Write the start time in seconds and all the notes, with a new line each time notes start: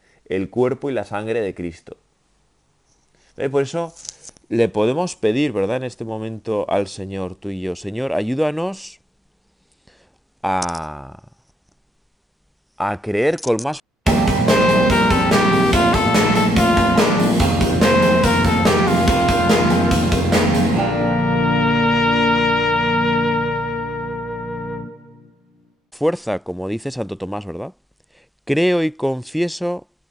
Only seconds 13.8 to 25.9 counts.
14.06 A#1 A#2 D#3 G3 C4 G4, kick, closed hi-hat
14.28 C4, kick, closed hi-hat
14.38 A#1
14.47 A#1 D#3 G3 C4 G4 C5, snare, closed hi-hat
14.68 A#1 G3 A#3 C4 G4, closed hi-hat
14.79 C4
14.89 A#1 D#3 G3 C4 G4 A#4, kick, closed hi-hat
15.09 A#1 G3 C4 G4 A4, kick, closed hi-hat
15.31 A#1 D#3 G3 C4 G4, snare, closed hi-hat
15.52 A#1 C4, open hi-hat
15.72 A#1 A#2 D3 A3 C4 F4, kick, closed hi-hat
15.94 C4 A4, kick, closed hi-hat
16.05 A#1
16.13 A#1 D3 A3 C4 F4, snare, closed hi-hat
16.35 A#1 A3 C4 F4 A4, closed hi-hat
16.55 A#1 D3 A3 C4 F4, kick, closed hi-hat
16.77 A#1 A3 C4 F4, kick, closed hi-hat
16.98 A#1 D3 A3 C4 D4 F4, snare, closed hi-hat
17.19 A#1 C4, open hi-hat
17.40 F1 F2 C3 D#3 A#3 C4 F4, kick, closed hi-hat
17.61 C4, kick, closed hi-hat
17.72 F1
17.81 F1 D#3 A#3 C4 F4 C5, snare, closed hi-hat
18.02 F1 D#3 A#3 C4 F4, closed hi-hat
18.24 F1 D#3 A#3 C4 F4 A#4, kick, closed hi-hat
18.44 F1 D#3 A#3 C4 F4 A4, kick, closed hi-hat
18.65 F1 D#3 A#3 C4 F4 G4, snare, closed hi-hat
18.87 F1 C4 F4, open hi-hat
19.07 F1 F2 C3 D#3 A#3 C4 F4, kick, closed hi-hat
19.29 C4, kick, closed hi-hat
19.39 F1
19.49 F1 D#3 A#3 C4 F4, snare, closed hi-hat
19.70 F1 D#3 A#3 C4 F4, closed hi-hat
19.91 F1 D#3 A#3 C4 F4, kick, closed hi-hat
20.12 F1 D#3 A#3 C4 F4, kick, closed hi-hat
20.32 F1 D#3 A#3 C4 F4, snare, closed hi-hat
20.53 F1 C4, closed hi-hat
20.73 A#1 A#2 D3 F3 A#3 A#4
20.77 D4 G4